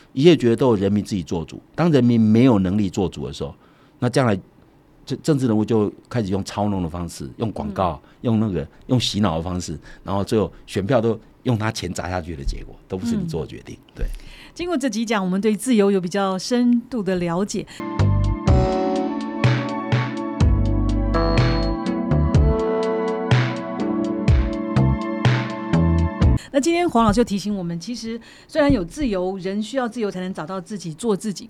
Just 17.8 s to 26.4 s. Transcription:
17.80 18.37 G3 medium
17.80 18.38 A3 medium
17.80 18.38 D4 medium
17.80 18.39 E4 loud
17.80 18.44 E4 medium
17.80 18.44 D5 medium
17.80 18.45 A5 medium
17.80 18.45 C6 medium
17.99 18.32 G1 loud
17.99 closed hi-hat medium
18.24 closed hi-hat medium
18.46 18.64 B1 loud
18.46 19.06 F#3 medium
18.46 20.31 A3 medium
18.46 20.31 C#4 medium
18.46 20.32 D4 medium
18.46 26.37 E4 medium
18.46 20.32 E4 medium
18.46 26.18 C#5 medium
18.46 20.39 A5 medium
18.46 20.39 C#6 medium
18.46 kick loud
18.46 closed hi-hat medium
18.46 crash loud
18.72 closed hi-hat soft
18.96 closed hi-hat medium
19.21 closed hi-hat soft
19.44 snare loud
19.44 closed hi-hat loud
19.69 closed hi-hat soft
19.92 snare medium
19.92 closed hi-hat soft
20.17 closed hi-hat soft
20.40 21.72 G1 loud
20.40 21.76 A3 medium
20.40 21.77 B3 medium
20.40 21.77 D4 medium
20.40 21.78 E4 medium
20.40 21.85 G5 medium
20.40 21.85 B5 medium
20.40 kick loud
20.40 closed hi-hat medium
20.66 closed hi-hat soft
20.89 closed hi-hat medium
21.14 21.72 E3 medium
21.14 closed hi-hat soft
21.38 snare loud
21.38 closed hi-hat loud
21.63 closed hi-hat soft
21.85 23.70 F#3 medium
21.85 23.70 A3 medium
21.85 23.71 B3 medium
21.85 23.71 E4 medium
21.85 23.78 F#5 medium
21.85 23.78 B5 medium
21.85 closed hi-hat medium
22.11 22.27 D2 medium
22.11 closed hi-hat soft
22.34 22.51 D2 loud
22.34 23.31 A3 medium
22.34 kick loud
22.34 closed hi-hat loud
22.59 closed hi-hat soft
22.83 closed hi-hat medium
23.08 closed hi-hat soft
23.31 snare loud
23.31 closed hi-hat loud
23.56 closed hi-hat soft
23.79 26.12 G3 medium
23.79 26.12 A3 medium
23.79 26.13 D4 medium
23.79 26.13 E4 loud
23.79 26.37 A5 medium
23.79 26.19 C6 medium
23.79 closed hi-hat soft
24.04 closed hi-hat soft
24.28 kick loud
24.28 snare medium
24.28 closed hi-hat loud
24.53 closed hi-hat soft
24.76 24.93 C2 loud
24.76 closed hi-hat medium
25.02 closed hi-hat soft
25.25 snare loud
25.25 closed hi-hat loud
25.50 closed hi-hat soft
25.73 26.06 E2 loud
25.73 closed hi-hat medium
25.98 closed hi-hat soft
26.20 26.37 B1 loud
26.20 26.37 A3 medium
26.20 26.37 C#4 medium
26.20 26.37 D4 medium
26.20 26.37 E4 medium
26.20 26.37 C#6 medium
26.20 kick loud
26.20 closed hi-hat medium

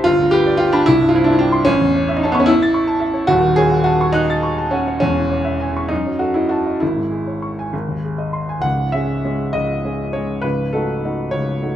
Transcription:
0.04 0.84 G1 medium
0.04 0.32 F4 loud
0.19 0.41 D2 medium
0.31 0.59 G4 loud
0.31 0.55 B4 medium
0.46 0.68 D5 medium
0.57 0.72 F4 loud
0.57 0.81 G5 medium
0.73 0.86 D4 loud
0.73 0.87 B5 medium
0.86 1.66 C2 medium
0.86 1.07 E4 loud
1.01 1.22 G2 medium
1.09 1.16 F4 medium
1.14 1.24 E4 medium
1.14 1.36 C5 medium
1.24 1.33 D4 loud
1.24 1.48 E5 medium
1.33 1.41 E4 medium
1.39 1.67 D4 loud
1.39 1.62 G5 medium
1.52 1.67 C6 medium
1.65 3.26 A1 medium
1.65 2.14 C#4 loud
1.81 2.03 E2 medium
1.95 2.17 C#5 medium
2.09 2.30 E5 medium
2.17 2.25 D#4 medium
2.23 2.33 C#4 medium
2.23 2.44 A5 medium
2.32 2.41 B3 loud
2.32 2.57 C#6 medium
2.40 2.49 C#4 loud
2.46 3.29 E4 loud
2.46 2.70 E6 medium
2.62 2.84 A6 medium
2.74 2.97 C#6 medium
2.87 3.10 A5 medium
3.00 3.24 E5 medium
3.14 3.29 C#5 medium
3.27 4.97 D#1 medium
3.27 4.97 D#2 medium
3.27 3.57 F#4 loud
3.44 3.68 D#3 medium
3.56 3.87 G#4 loud
3.56 3.82 C#5 medium
3.72 3.96 F#5 medium
3.84 4.15 F#4 loud
3.84 4.10 A5 medium
4.01 4.24 C#6 medium
4.13 4.71 D#4 loud
4.13 4.38 F#6 medium
4.30 4.53 A6 medium
4.43 4.67 C#6 medium
4.58 4.82 A5 medium
4.71 4.99 C#4 medium
4.71 4.96 F#5 medium
4.88 5.02 C#5 medium
5.00 5.87 E1 medium
5.00 5.88 E2 medium
5.00 5.89 C#4 loud
5.16 5.39 E3 medium
5.31 5.54 C#5 soft
5.45 5.69 E5 medium
5.60 5.84 G#5 medium
5.77 5.91 C#6 medium
5.89 6.78 F#2 medium
5.89 6.20 D#4 medium
6.07 6.30 F#3 soft
6.19 6.35 F#4 medium
6.19 6.45 A4 soft
6.34 6.50 E4 medium
6.34 6.60 D#5 soft
6.49 6.80 F#4 medium
6.49 6.75 A5 soft
6.66 6.81 D#5 soft
6.80 7.71 G#1 medium
6.80 7.72 E4 medium
6.96 7.21 G#2 soft
7.11 7.36 G#4 soft
7.27 7.52 C#5 soft
7.42 7.67 C#6 soft
7.59 7.74 G#5 soft
7.73 8.61 G#1 medium
7.88 8.13 D#2 soft
8.04 8.28 G#4 soft
8.18 8.43 D#5 soft
8.33 8.57 C6 soft
8.49 8.64 G#5 soft
8.59 8.90 C#1 medium
8.59 8.92 C#2 medium
8.59 8.92 F#5 loud
8.92 9.21 G#3 soft
8.92 9.21 C#4 soft
8.92 9.21 G#4 soft
8.92 9.54 E5 medium
9.25 9.52 G#3 soft
9.25 9.52 C#4 soft
9.25 9.52 G#4 soft
9.53 9.84 C#1 medium
9.53 9.84 C#2 medium
9.53 10.13 D#5 medium
9.85 10.11 G#3 soft
9.85 10.11 C#4 soft
9.85 10.12 G#4 soft
10.13 10.41 G#3 soft
10.13 10.41 C#4 soft
10.13 10.41 G#4 soft
10.13 10.43 C#5 medium
10.42 10.72 C#1 medium
10.42 10.72 C#2 medium
10.42 10.72 B4 medium
10.73 11.00 A3 soft
10.73 11.00 D#4 soft
10.73 11.00 F#4 soft
10.73 11.31 A4 medium
11.05 11.30 A3 soft
11.05 11.30 D#4 soft
11.05 11.30 F#4 soft
11.31 11.61 C#1 soft
11.31 11.61 C#2 medium
11.31 11.76 C#5 medium
11.62 11.76 A3 soft
11.62 11.76 D#4 soft
11.62 11.76 F#4 soft

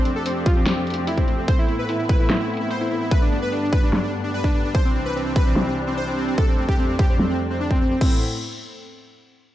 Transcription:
0.00 1.47 F2 medium
0.00 1.47 F3 medium
0.00 4.71 A3 medium
0.00 1.45 D4 medium
0.00 1.47 G4 medium
0.05 0.12 C4 medium
0.05 closed hi-hat soft
0.16 0.22 A4 loud
0.26 0.33 C4 medium
0.26 closed hi-hat medium
0.36 0.43 C4 medium
0.46 0.53 F4 medium
0.46 kick loud
0.46 closed hi-hat soft
0.57 0.63 C4 medium
0.66 0.73 C4 medium
0.66 snare loud
0.66 closed hi-hat medium
0.77 0.84 C4 medium
0.87 closed hi-hat soft
0.90 closed hi-hat medium
0.94 1.04 C4 medium
0.94 closed hi-hat medium
1.07 1.14 E4 medium
1.07 closed hi-hat medium
1.18 1.24 C4 medium
1.18 kick medium
1.18 closed hi-hat soft
1.28 1.35 C4 medium
1.28 closed hi-hat medium
1.38 1.45 C4 medium
1.48 3.10 A2 medium
1.48 4.71 B3 medium
1.48 3.10 C4 medium
1.48 3.10 E4 medium
1.48 1.55 C5 loud
1.48 kick loud
1.48 closed hi-hat medium
1.59 1.65 E4 medium
1.69 1.75 E4 medium
1.69 closed hi-hat soft
1.79 1.85 B4 medium
1.89 1.96 E4 medium
1.89 closed hi-hat medium
1.99 2.06 E4 medium
2.09 2.16 B4 medium
2.09 kick loud
2.09 closed hi-hat medium
2.20 2.26 E4 medium
2.30 2.36 E4 medium
2.30 snare loud
2.30 closed hi-hat medium
2.40 2.47 E4 medium
2.50 closed hi-hat soft
2.54 closed hi-hat medium
2.57 2.67 E4 medium
2.57 closed hi-hat medium
2.70 2.77 C5 medium
2.70 closed hi-hat medium
2.81 2.87 E4 medium
2.81 closed hi-hat soft
2.91 2.98 E4 medium
2.91 closed hi-hat soft
3.01 3.08 E4 medium
3.11 4.73 G2 medium
3.11 7.97 G3 medium
3.11 7.97 D4 medium
3.11 3.18 B4 loud
3.11 kick loud
3.11 closed hi-hat medium
3.22 3.28 D4 medium
3.32 3.39 D4 medium
3.32 closed hi-hat soft
3.42 3.49 B4 loud
3.52 3.59 D4 medium
3.52 closed hi-hat medium
3.62 3.69 D4 medium
3.73 3.79 B4 medium
3.73 kick loud
3.73 closed hi-hat medium
3.83 3.90 D4 medium
3.93 4.00 D4 medium
3.93 snare loud
3.93 closed hi-hat medium
4.04 4.10 D4 medium
4.13 closed hi-hat soft
4.17 closed hi-hat medium
4.20 4.30 D4 medium
4.20 closed hi-hat medium
4.34 4.41 B4 medium
4.34 closed hi-hat medium
4.44 4.51 D4 medium
4.44 kick medium
4.54 4.61 D4 medium
4.54 closed hi-hat soft
4.65 4.71 D4 medium
4.75 6.36 C2 medium
4.75 7.98 C3 medium
4.75 6.36 E3 medium
4.75 4.81 C5 loud
4.75 kick loud
4.75 closed hi-hat medium
4.85 4.92 C4 medium
4.95 5.02 C4 medium
4.95 closed hi-hat medium
5.05 5.12 B4 medium
5.15 5.22 C4 medium
5.15 closed hi-hat medium
5.26 5.32 C4 medium
5.36 5.43 B4 medium
5.36 kick loud
5.46 5.53 C4 medium
5.56 5.63 C4 medium
5.56 snare loud
5.56 closed hi-hat medium
5.67 5.73 C4 medium
5.77 closed hi-hat soft
5.80 closed hi-hat medium
5.83 5.94 C4 medium
5.83 closed hi-hat medium
5.97 6.04 C5 medium
5.97 closed hi-hat medium
6.07 6.14 C4 medium
6.07 closed hi-hat soft
6.18 6.24 C4 medium
6.18 closed hi-hat medium
6.28 6.34 C4 medium
6.38 8.00 F2 medium
6.38 8.00 A3 medium
6.38 6.45 A4 loud
6.38 kick loud
6.38 closed hi-hat medium
6.48 6.55 C4 medium
6.58 6.65 C4 medium
6.69 6.75 G4 loud
6.69 kick medium
6.79 6.86 C4 medium
6.79 closed hi-hat medium
6.89 6.96 C4 medium
6.99 7.06 G4 medium
6.99 kick loud
7.10 7.16 C4 medium
7.20 7.26 C4 medium
7.20 snare loud
7.20 closed hi-hat medium
7.30 7.37 C4 medium
7.40 closed hi-hat soft
7.43 closed hi-hat medium
7.47 7.57 C4 medium
7.47 closed hi-hat medium
7.60 7.67 D4 medium
7.60 closed hi-hat medium
7.71 7.77 C4 medium
7.71 kick medium
7.81 7.88 C4 medium
7.81 closed hi-hat medium
7.91 7.98 C4 medium
8.01 8.20 A2 medium
8.01 8.20 A3 medium
8.01 8.20 B3 medium
8.01 8.16 C4 medium
8.01 8.20 C4 medium
8.01 8.20 E4 medium
8.01 kick loud
8.01 crash medium

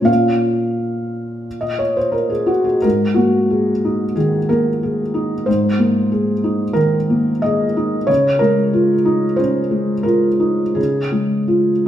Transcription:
0.00 2.77 A#2 soft
0.00 0.10 F3 soft
0.00 0.03 A#3 soft
0.00 2.78 A#3 soft
0.00 0.04 C#4 soft
0.00 0.05 F4 soft
0.00 0.11 C5 medium
0.00 0.10 C#5 medium
0.04 2.78 C#4 soft
0.04 2.79 F4 soft
0.04 1.62 F5 medium
1.61 1.79 D#5 medium
1.79 1.97 C#5 medium
1.97 2.14 C5 medium
2.12 2.31 A#4 medium
2.30 2.48 G#4 soft
2.46 2.65 F#4 medium
2.64 2.83 G#4 medium
2.82 4.13 G#2 soft
2.82 3.17 A#4 medium
3.14 3.70 A#3 soft
3.14 4.15 F#4 medium
3.50 4.03 G#4 soft
3.84 4.37 D#4 soft
4.16 4.70 D#3 soft
4.16 4.49 G#4 medium
4.49 5.02 A#3 soft
4.49 5.47 A#4 medium
4.83 5.34 G#4 soft
5.14 5.66 D#4 soft
5.46 6.73 G#2 soft
5.46 6.76 C5 medium
5.79 6.31 A#3 soft
6.12 6.63 G#4 soft
6.44 6.96 D#4 soft
6.73 7.30 D#3 soft
6.73 7.43 A#4 medium
7.10 7.64 A#3 soft
7.42 7.96 G#4 soft
7.42 8.07 D#5 medium
7.77 8.08 D#4 soft
8.07 9.34 C#3 soft
8.07 8.39 C#5 medium
8.39 8.92 G#3 soft
8.39 9.38 A#4 medium
8.73 9.25 F4 soft
9.05 9.58 D#4 soft
9.36 9.92 C#4 soft
9.36 10.05 C5 medium
9.71 10.27 G#3 soft
10.03 10.62 F4 soft
10.03 10.76 A#4 medium
10.40 10.98 D#4 soft
10.75 11.87 C#3 soft
10.75 11.87 G#4 medium
11.12 11.70 G#3 soft
11.48 11.87 F4 soft

